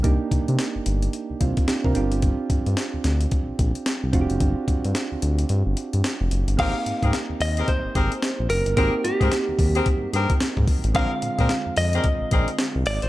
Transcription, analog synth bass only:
X:1
M:4/4
L:1/16
Q:"Swing 16ths" 1/4=110
K:Ablyd
V:1 name="Analog synth bass" clef=bass
C,, z C, C, z G,,, G,,,2 z C,, C,, z2 C, G,,,2- | G,,, z G,, G,, z D,, D,,2 z B,,, B,,, z2 C,, F,,, ^F,,, | G,,, z G,, G,, z D,, D,,2 G,, G,,, z G,, z F,,, ^F,,, G,,, | A,,, z A,, A,, z E,, E,,2 z A,,, A,,, z2 B,,, ^F,,, G,,, |
A,,, z A,, A,, z E,, E,,2 z G,, G,, z2 A,, z =A,,, | B,,, z B,, B,, z F,, F,,2 z B,,, B,,, z2 C,, A,,, =A,,, |]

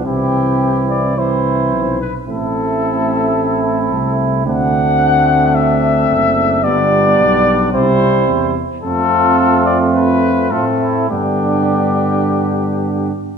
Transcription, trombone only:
X:1
M:4/4
L:1/8
Q:1/4=109
K:C
V:1 name="Trombone" clef=bass
E,4 E,3 z | A,8 | A,8 | G,4 G,3 z |
A,6 A,2 | D,6- D, z |]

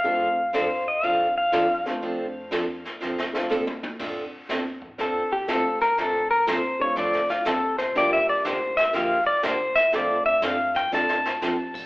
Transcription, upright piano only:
X:1
M:4/4
L:1/8
Q:"Swing" 1/4=121
K:F
V:1 name="Upright piano"
[A,CDFA] z6 [A,CDFc]- | [A,CDFc]2 z3 [A,CDFA] z2 | z6 [A,CDFA] z | z3 [A,CDFA]3 z2 |
[G,B,DFG]4- [G,B,DFG] z3 | [A,CDFA]4- [A,CDFA] z3 |]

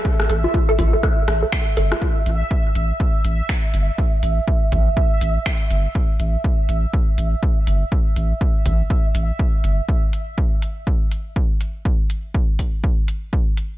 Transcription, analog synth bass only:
X:1
M:4/4
L:1/8
Q:"Swing 16ths" 1/4=122
K:C
V:1 name="Analog synth bass" clef=bass
z A,,, z A,,, z A,,, z G,,, | z A,,, z A,,, z A,,, z G,,, | z A,,, z A,,, z A,,, z G,,, | z A,,, z A,,, z A,,, z G,,, |
z A,,, z A,,, z A,,, z G,,, | z8 | z8 |]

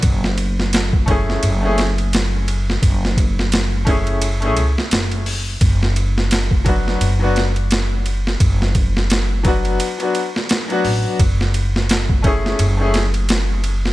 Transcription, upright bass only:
X:1
M:4/4
L:1/8
Q:"Swing 16ths" 1/4=86
K:F#m
V:1 name="Upright bass" clef=bass
F,,,4 F,,,4 | F,,,4- F,,, C,, F,,,2 | F,,,4 F,,,4 | F,,,4 z3 A,,, |
F,,,4 F,,,4 |]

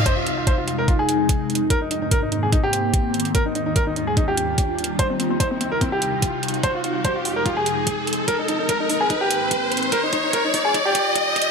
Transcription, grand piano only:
X:1
M:4/4
L:1/16
Q:"Swing 16ths" 1/4=146
K:Fm
V:1 name="Grand piano"
c F F F c F F B F A6 z | B E E E B E E A E G6 z | B E E E B E E A E G6 z | c C C C c C C B C G6 z |
c F F F c F F B F A6 z | B E E E B E E A E G6 z | B E E E B E E A E G6 z |]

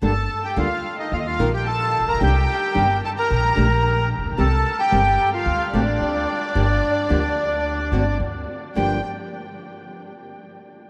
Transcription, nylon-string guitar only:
X:1
M:4/4
L:1/8
Q:1/4=110
K:Gm
V:1 name="Nylon-string guitar"
[D,G,B,DA] z [D,G,B,DA] z2 [E,B,EFB] z2 | [C,E,G,DG] z [C,E,G,DG] z2 [D,A,DG] z2 | [C,E,G,CG] z [C,E,G,CG] z2 [D,A,C^F] z2 | [D,F,B,DG] z [D,F,B,DG] z2 [D,A,C^F] z2 |
[G,,D,F,B,DG] z6 z |]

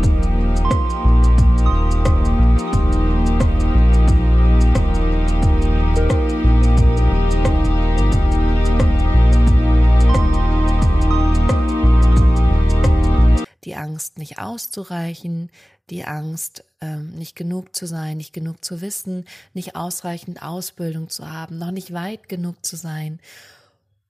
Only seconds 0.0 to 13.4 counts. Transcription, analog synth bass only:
X:1
M:4/4
L:1/16
Q:"Swing 16ths" 1/4=89
K:Eb
V:1 name="Analog synth bass" clef=bass
E,,,4 z2 B,,,4 E,,,4 B,,, z | E,,,6 B,,,6 E,,,4- | E,,,4 z2 B,,,4 E,,,3 E,,,2 G,,, | E,,,6 B,,,6 E,,,4- |
E,,,4 z2 B,,,4 E,,,4 B,,, z |]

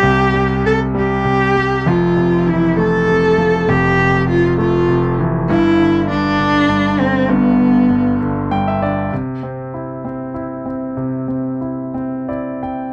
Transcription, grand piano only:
X:1
M:6/8
L:1/16
Q:3/8=66
K:C
V:1 name="Grand piano"
z12 | z12 | z12 | z12 |
z8 g e d2 | z12 | z8 d2 g2 |]
V:2 name="Grand piano" clef=bass
[C,,C,G,]2 G,2 C,2 G,2 C,2 G,2 | [F,,,F,,]2 C,2 E,2 A,2 C,2 F,2 | [F,,,F,,]2 C,4 A,2 C,2 E,2 | [G,,,G,,]2 D,2 G,,2 D,2 G,,2 D,2 |
[G,,,G,,]2 D,2 G,,2 D,2 G,,2 D,2 | C,2 C2 E2 C2 E2 C2 | C,2 C2 E2 C2 E2 C2 |]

